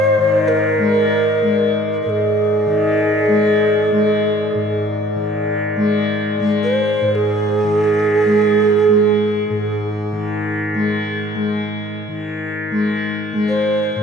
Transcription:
Already playing: tanpura G#2 D#3 G#3, native american-style wooden flute C5, glass harmonica D5 D#5
0.18 tanpura D#3
0.48 native american-style wooden flute A#4
0.78 tanpura G#3
1.42 tanpura G#3
2.03 tanpura G#2, native american-style wooden flute A#4
2.10 native american-style wooden flute G#4
2.66 tanpura D#3
3.27 tanpura G#3
3.42 glass harmonica G#4
3.91 tanpura G#3
4.55 tanpura G#2
5.16 tanpura D#3
5.76 tanpura G#3
6.40 tanpura G#3
6.64 native american-style wooden flute C5
7.01 tanpura G#2
7.15 native american-style wooden flute G#4
7.64 tanpura D#3
8.25 tanpura G#3
8.88 tanpura G#3
9.50 tanpura G#2
10.12 tanpura D#3
10.74 tanpura G#3
11.35 tanpura G#3
12.08 tanpura D#3
12.71 tanpura G#3
13.33 tanpura G#3
13.49 native american-style wooden flute C5
13.96 tanpura G#2

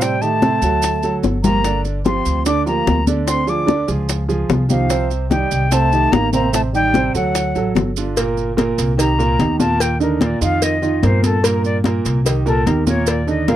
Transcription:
Already playing: upright bass A2, grand piano C3 C4 C5
0.01 trombone G3, flute G5, high bongo, high conga, maracas
0.21 grand piano D#3 D#4 G4, trombone A3, flute A5, high conga, maracas
0.42 grand piano C3 C4 C5, high bongo, high conga, maracas
0.62 upright bass D2, grand piano F#3 F#4 A4, high bongo, high conga, maracas
0.82 high bongo, high conga, maracas
1.03 grand piano F#3 F#4 A4, high bongo, high conga, maracas
1.23 upright bass G1, high bongo, high conga, maracas
1.43 grand piano F3 F4 G4, trombone A#3, flute A#5, low bongo, low conga, maracas
1.64 grand piano D3 D4 D5, high bongo, high conga, maracas
1.85 high bongo, high conga, maracas
2.05 grand piano F3 F4 G4, trombone C4, flute C6, high bongo, high conga, maracas
2.25 upright bass D2, high conga, maracas
2.46 grand piano D3 D4 D5, trombone D4, flute D6, high bongo, high conga, maracas
2.66 grand piano F3 F4 G4, trombone A#3, flute A#5, high bongo, high conga, maracas
2.87 upright bass D2, high bongo, low bongo, high conga, maracas
3.07 grand piano D3 D4 D5, high bongo, high conga, maracas
3.28 trombone C4, flute C6, high bongo, high conga, maracas
3.47 grand piano F3 F4 G#4, trombone D4, flute D6, high conga, maracas
3.66 grand piano D3 D4 D5, high bongo, high conga, maracas
3.88 upright bass C#2, grand piano F3 F4 G#4, high bongo, high conga, maracas
4.09 high bongo, high conga, maracas
4.29 grand piano F3 F4 G#4, high bongo, high conga, maracas
4.49 upright bass C2, high bongo, low bongo, high conga, maracas
4.69 grand piano D#3 D#4 G4, trombone F3, flute F5, high bongo, high conga, maracas
4.90 grand piano C3 C4 C5, high bongo, high conga, maracas
5.11 high bongo, high conga, maracas
5.30 grand piano D#3 D#4 G4, trombone G3, flute G5, high bongo, high conga, maracas
5.51 upright bass C2, high conga, maracas
5.71 grand piano C3 C4 C5, trombone A3, flute A5, high bongo, high conga, maracas
5.92 grand piano D#3 D#4 G4, high bongo, high conga, maracas
6.12 upright bass A1, trombone A#3, flute A#5, high bongo, low bongo, high conga, maracas
6.32 grand piano C3 C4 C5, trombone A#3, flute A#5, high bongo, high conga, maracas
6.53 trombone A3, flute A5, high bongo, high conga, maracas
6.73 grand piano D#3 D#4 G4, trombone G3, flute G5, high conga, maracas
6.94 grand piano C3 C4 C5, high bongo, high conga, maracas
7.14 upright bass D2, grand piano F#3 F#4 A4, trombone F#3, flute F#5, high bongo, high conga, maracas
7.35 high bongo, high conga, maracas
7.55 upright bass A1, grand piano F#3 F#4 A4, high bongo, high conga, maracas
7.75 upright bass G1, high bongo, low bongo, high conga, maracas
7.97 grand piano D3 D4 F4, high bongo, maracas
8.17 grand piano A#2 A#3 A#4, cowbell, high conga, maracas
8.37 high conga, maracas
8.57 grand piano A#2 A#3 A#4, cowbell, high conga, maracas
8.78 upright bass C2, cowbell, high conga, maracas
8.97 grand piano D#3 D#4 G4, flute A#5, cowbell, high conga, maracas
9.19 grand piano A#2 A#3 A#4, high conga, maracas
9.39 upright bass D#2, grand piano D#3 D#4 G4, cowbell, high conga, maracas
9.60 grand piano A#2 A#3 A#4, flute A5, high conga, maracas
9.80 flute G5, cowbell, high conga, maracas
10.00 grand piano D3 D4 D#4, flute A#4, high conga, maracas
10.21 grand piano A#2 A#3 A#4, flute D5, cowbell, high conga, maracas
10.41 upright bass F2, grand piano D#3 D#4 F4, flute F5, high conga, maracas
10.62 flute D#5, cowbell, high conga, maracas
10.82 grand piano D#3 D#4 F4, high conga, maracas
11.03 upright bass G2, grand piano A#2 A#3 A#4, flute C5, cowbell, high conga, maracas
11.23 flute A4, cowbell, high conga, maracas
11.43 grand piano A#2 A#3 A#4, flute A#4, cowbell, high conga, maracas
11.64 flute D5, high conga, maracas
11.84 grand piano A#2 A#3 A#4, cowbell, high conga, maracas
12.05 upright bass C2, cowbell, high conga, maracas
12.25 grand piano D#3 D#4 G4, cowbell, high conga, maracas
12.46 grand piano A#2 A#3 A#4, flute A4, high conga, maracas
12.66 upright bass D#2, grand piano D#3 D#4 G4, flute A#4, cowbell, high conga, maracas
12.87 grand piano A#2 A#3 A#4, flute C#5, high conga, maracas
13.07 flute D5, cowbell, high conga, maracas
13.27 grand piano D3 D4 D#4, flute D#5, high conga, maracas
13.48 grand piano A#2 A#3 A#4, flute F5, cowbell, high conga, maracas

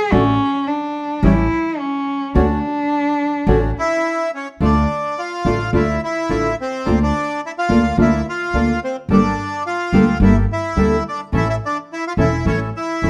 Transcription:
Already playing: cello G#4
0.11 upright bass A1, nylon-string guitar D3 A3 D4 F#4, bandoneon A3 D4 F#4, cello C#4
0.67 cello D4
1.23 upright bass A1, nylon-string guitar E3 G3 C#4 E4, bandoneon A3 C#4 G4, cello E4
1.79 cello C#4
2.34 upright bass D2, nylon-string guitar D3 A3 C#4 F#4, bandoneon C#4 D4 F#4, cello D4
3.47 upright bass A1, nylon-string guitar D3 A3 C#4 F#4, bandoneon C#4 D4 F#4
3.78 bandoneon E4 E5
4.34 bandoneon C#4 C#5
4.60 upright bass D2, nylon-string guitar D3 A3 D4 F4, bandoneon A3 D4 F4
4.65 bandoneon D5
5.18 bandoneon F4 F5
5.45 upright bass A1, nylon-string guitar D3 A3 D4 F4, bandoneon A3 D4 F4
5.72 upright bass D2, nylon-string guitar D3 A3 D4 F4, bandoneon A3 D4 E4 F4
5.77 bandoneon E5
6.03 bandoneon E4 E5
6.29 upright bass A1, nylon-string guitar D3 A3 D4 F4, bandoneon A3 D4 F4
6.61 bandoneon C4 C5
6.85 upright bass D2, nylon-string guitar D3 A#3 D4 F4, bandoneon A#3 D4 F4
7.02 bandoneon D4 D5
7.46 bandoneon E4 E5
7.58 bandoneon F4 F5
7.69 upright bass D2, nylon-string guitar D3 A#3 D4 F4, bandoneon A#3 D4 F4
7.97 upright bass D2, nylon-string guitar D3 A#3 D4 F4, bandoneon A#3 D4 E4 F4
8.02 bandoneon E5
8.29 bandoneon F4 F5
8.53 upright bass D2, nylon-string guitar D3 A#3 D4 F4, bandoneon A#3 D4 F4
8.84 bandoneon C4 C5
9.09 upright bass G1, nylon-string guitar D3 G3 A#3 D4 A4, bandoneon A#3 D4 G4 A4
9.13 bandoneon D5
9.66 bandoneon F4 F5
9.93 upright bass D2, nylon-string guitar D3 G3 A#3 D4 A4, bandoneon A#3 G4 A4
10.20 upright bass G1, nylon-string guitar D3 G3 A#3 D4 A4, bandoneon A#3 E4 G4 A4
10.25 bandoneon E5
10.53 bandoneon E4 E5
10.76 upright bass D2, nylon-string guitar D3 G3 A#3 D4 A4, bandoneon A#3 G4 A4
11.09 bandoneon D4 D5
11.32 upright bass A1, nylon-string guitar E3 A3 C#4 E4, bandoneon C#4 E4 A4
11.37 bandoneon E4 E5
11.49 bandoneon E4 E5
11.66 bandoneon D4 D5
11.93 bandoneon E4 E5
12.07 bandoneon F4 F5
12.17 upright bass E1, nylon-string guitar E3 A3 C#4 E4, bandoneon C#4 E4 A4 E5
12.45 upright bass A1, nylon-string guitar E3 A3 C#4 E4, bandoneon C#4 E4 A4 C#5
12.77 bandoneon E4 E5
13.02 upright bass E1, nylon-string guitar E3 A3 C#4 E4, bandoneon C#4 E4 A4

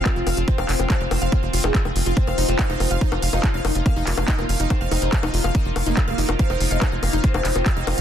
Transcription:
Already playing: synth drone F3 C4
0.06 synth arpeggio sound F4, kick, clap, closed hi-hat, high bongo
0.16 analog synth bass F1, synth arpeggio sound F4
0.27 analog synth bass F1, synth arpeggio sound F5, open hi-hat, high bongo
0.37 analog synth bass F1, synth arpeggio sound F4, closed hi-hat
0.48 oud C4, synth arpeggio sound F4, kick, closed hi-hat
0.58 analog synth bass F1, synth arpeggio sound F5, high bongo
0.69 analog synth bass F1, synth arpeggio sound F4, clap, open hi-hat
0.79 analog synth bass F1, oud C4, synth arpeggio sound F4, closed hi-hat, high bongo
0.90 synth arpeggio sound F5, kick, clap, closed hi-hat
1.01 analog synth bass F1, oud C4, synth arpeggio sound F4
1.11 analog synth bass F1, synth arpeggio sound F4, open hi-hat, high bongo
1.22 analog synth bass F1, synth arpeggio sound F5, closed hi-hat
1.32 oud A#3, synth arpeggio sound F4, kick, closed hi-hat, high bongo
1.43 analog synth bass F1, synth arpeggio sound F4
1.53 analog synth bass F1, synth arpeggio sound F4, open hi-hat
1.64 analog synth bass F1, oud G#3, synth arpeggio sound D#4, high bongo
1.75 synth arpeggio sound G#4, kick, clap, closed hi-hat
1.85 analog synth bass F1, synth arpeggio sound G#4, high bongo
1.96 analog synth bass F1, synth arpeggio sound F4, open hi-hat
2.06 analog synth bass F1, synth arpeggio sound F4, closed hi-hat
2.17 synth drone A#3, oud C4, synth arpeggio sound F4, kick, closed hi-hat
2.27 analog synth bass F1, synth arpeggio sound F5, high bongo
2.38 analog synth bass F1, synth arpeggio sound D#4, open hi-hat
2.48 analog synth bass F1, oud C4, synth arpeggio sound F4, closed hi-hat
2.59 synth arpeggio sound F5, kick, clap, closed hi-hat, high bongo
2.70 analog synth bass F1, oud C4, synth arpeggio sound D#4
2.80 analog synth bass F1, synth arpeggio sound F4, open hi-hat, high bongo
2.91 analog synth bass F1, synth arpeggio sound F5, closed hi-hat
3.01 oud C4, synth arpeggio sound D#4, kick, closed hi-hat
3.12 analog synth bass F1, synth arpeggio sound F4, high bongo
3.22 analog synth bass F1, synth arpeggio sound F5, open hi-hat
3.33 analog synth bass F1, synth arpeggio sound D#4, oud F4, closed hi-hat, high bongo
3.44 kick, clap, closed hi-hat
3.54 analog synth bass F1, wobble bass C4, synth arpeggio sound F5
3.65 analog synth bass F1, wobble bass C4, synth arpeggio sound D#4, open hi-hat, high bongo
3.75 analog synth bass F1, synth arpeggio sound F4, closed hi-hat
3.86 oud A#3, synth arpeggio sound F5, kick, closed hi-hat, high bongo
3.96 analog synth bass F1, synth arpeggio sound D#4
4.07 analog synth bass F1, wobble bass A#3, synth arpeggio sound F4, clap, open hi-hat
4.17 analog synth bass F1, oud A#3, synth arpeggio sound F5, closed hi-hat, high bongo
4.28 synth arpeggio sound D#4, kick, clap, closed hi-hat
4.39 analog synth bass F1, oud A#3, synth arpeggio sound F4, high bongo
4.49 analog synth bass F1, synth arpeggio sound F5, open hi-hat
4.60 analog synth bass F1, synth arpeggio sound D#4, closed hi-hat
4.70 oud C4, synth arpeggio sound F4, kick, closed hi-hat, high bongo
4.81 analog synth bass F1, synth arpeggio sound F5
4.91 analog synth bass F1, synth arpeggio sound D#4, open hi-hat, high bongo
5.02 analog synth bass F1, oud D#4, synth arpeggio sound F4, closed hi-hat
5.13 synth arpeggio sound F5, kick, clap, closed hi-hat
5.23 analog synth bass F1, synth arpeggio sound D#4, high bongo
5.34 analog synth bass F1, synth arpeggio sound F4, open hi-hat
5.44 analog synth bass F1, synth arpeggio sound F5, closed hi-hat, high bongo
5.55 oud A#3, synth arpeggio sound D#4, kick, closed hi-hat
5.65 analog synth bass F1, synth arpeggio sound F4
5.76 analog synth bass F1, synth arpeggio sound F5, open hi-hat, high bongo
5.86 analog synth bass F1, oud A#3, synth arpeggio sound D#4, closed hi-hat
5.97 synth arpeggio sound F4, kick, clap, closed hi-hat, high bongo
6.08 analog synth bass F1, oud A#3, synth arpeggio sound F5
6.18 analog synth bass F1, synth arpeggio sound D#4, open hi-hat
6.29 analog synth bass F1, synth arpeggio sound F4, closed hi-hat, high bongo
6.39 oud C4, synth arpeggio sound F5, kick, closed hi-hat
6.50 analog synth bass F1, synth arpeggio sound D#4, high bongo
6.60 analog synth bass F1, synth arpeggio sound F4, open hi-hat
6.71 analog synth bass F1, oud D#4, synth arpeggio sound F5, closed hi-hat
6.82 synth arpeggio sound D#4, kick, clap, closed hi-hat, high bongo
6.92 analog synth bass F1, synth arpeggio sound F4
7.03 analog synth bass F1, synth arpeggio sound F5, open hi-hat, high bongo
7.13 analog synth bass F1, synth arpeggio sound D#4, closed hi-hat
7.24 oud C4, synth arpeggio sound F4, kick, closed hi-hat
7.34 analog synth bass F1, synth arpeggio sound F5, high bongo
7.45 analog synth bass F1, synth arpeggio sound D#4, clap, open hi-hat
7.55 analog synth bass F1, oud C4, synth arpeggio sound F4, closed hi-hat, high bongo
7.66 synth arpeggio sound F5, kick, clap, closed hi-hat
7.77 analog synth bass F1, oud C4, synth arpeggio sound D#4
7.87 analog synth bass F1, synth arpeggio sound F4, open hi-hat, high bongo
7.98 analog synth bass F1, synth arpeggio sound F5, closed hi-hat

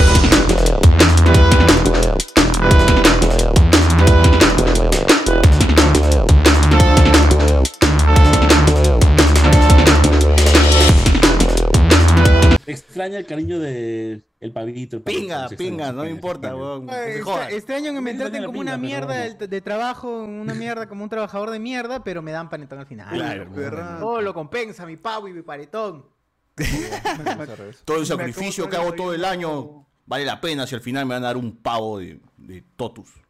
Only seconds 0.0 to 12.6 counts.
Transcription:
Already playing: brass ensemble G3 E4 B4
0.00 detuned saw bass E1, sub drop
0.07 snare
0.15 kick, snare, closed hi-hat
0.24 snare
0.32 brass ensemble G3 E4 B4, snare, closed hi-hat
0.49 wobble bass E1, snare, closed hi-hat
0.58 snare
0.66 closed hi-hat
0.83 detuned saw bass E2, kick, closed hi-hat
1.00 snare, closed hi-hat
1.09 snare
1.17 closed hi-hat
1.26 brass ensemble G3 E4 B4, snare, closed hi-hat
1.34 kick, closed hi-hat
1.51 kick, snare, closed hi-hat
1.60 snare
1.68 detuned saw bass E1, brass ensemble G3 E4 B4, snare, closed hi-hat
1.77 closed hi-hat
1.86 wobble bass E1, closed hi-hat
1.94 snare
2.03 closed hi-hat
2.20 closed hi-hat
2.28 closed hi-hat
2.37 detuned saw bass E1, snare, closed hi-hat
2.54 closed hi-hat
2.62 brass ensemble G3 E4 B4
2.71 detuned saw bass E1, kick, closed hi-hat
2.79 snare
2.88 kick, snare, closed hi-hat
2.96 snare
3.05 brass ensemble G3 E4 B4, snare, closed hi-hat
3.22 wobble bass E1, snare, closed hi-hat
3.30 snare
3.39 closed hi-hat
3.56 detuned saw bass E2, kick, closed hi-hat
3.73 snare, closed hi-hat
3.81 snare
3.90 closed hi-hat
3.98 brass ensemble G3 E4 B4, snare, closed hi-hat
4.07 kick, closed hi-hat
4.24 kick, snare, closed hi-hat
4.33 snare
4.41 detuned saw bass E1, brass ensemble G3 E4 B4, snare, closed hi-hat
4.50 closed hi-hat
4.58 wobble bass E1, closed hi-hat
4.67 snare
4.75 closed hi-hat
4.92 snare, closed hi-hat
5.09 snare, closed hi-hat
5.26 wobble bass E1, brass ensemble G3 E4 B4, closed hi-hat
5.43 detuned saw bass D2, kick, closed hi-hat
5.52 snare
5.61 kick, snare, closed hi-hat
5.69 snare
5.78 brass ensemble F3 D4 A4, snare, closed hi-hat
5.95 wobble bass D2, snare, closed hi-hat
6.03 snare
6.12 closed hi-hat
6.29 detuned saw bass D2, kick, closed hi-hat
6.46 snare, closed hi-hat
6.54 snare
6.63 closed hi-hat
6.71 brass ensemble F3 D4 A4, snare, closed hi-hat
6.80 kick, closed hi-hat
6.97 kick, snare, closed hi-hat
7.05 snare
7.14 detuned saw bass D2, brass ensemble F3 D4 A4, snare, closed hi-hat
7.23 closed hi-hat
7.31 wobble bass D2, closed hi-hat
7.40 snare
7.48 closed hi-hat
7.65 closed hi-hat
7.74 closed hi-hat
7.82 detuned saw bass D2, snare, closed hi-hat
7.99 closed hi-hat
8.08 brass ensemble F3 D4 A4
8.16 detuned saw bass D2, kick, closed hi-hat
8.25 snare
8.33 kick, snare, closed hi-hat
8.42 snare
8.50 brass ensemble F3 D4 A4, snare, closed hi-hat
8.67 wobble bass D2, snare, closed hi-hat
8.76 snare
8.84 closed hi-hat
9.01 detuned saw bass D2, kick, closed hi-hat
9.19 snare, closed hi-hat
9.27 snare
9.36 snare, closed hi-hat
9.44 brass ensemble F3 D4 A4, snare
9.53 kick, snare, closed hi-hat
9.61 snare
9.70 kick, snare, closed hi-hat
9.78 snare
9.87 detuned saw bass D2, brass ensemble F3 D4 A4, snare, closed hi-hat
9.95 closed hi-hat
10.04 wobble bass D2, snare, closed hi-hat
10.12 snare
10.21 closed hi-hat, reverse cymbal
10.38 snare, closed hi-hat
10.46 snare, closed hi-hat
10.55 snare, closed hi-hat
10.64 snare
10.72 brass ensemble F3 D4 A4, closed hi-hat
10.81 snare, closed hi-hat
10.89 detuned saw bass E1, kick, closed hi-hat, crash
10.98 snare
11.06 kick, snare, closed hi-hat
11.15 snare
11.23 brass ensemble G3 E4 B4, snare, closed hi-hat
11.40 wobble bass E1, snare, closed hi-hat
11.49 snare
11.57 closed hi-hat
11.74 detuned saw bass E2, kick, closed hi-hat
11.91 snare, closed hi-hat
12.00 snare
12.08 closed hi-hat
12.17 brass ensemble G3 E4 B4, snare, closed hi-hat
12.25 kick, closed hi-hat
12.42 kick, snare, closed hi-hat
12.51 snare

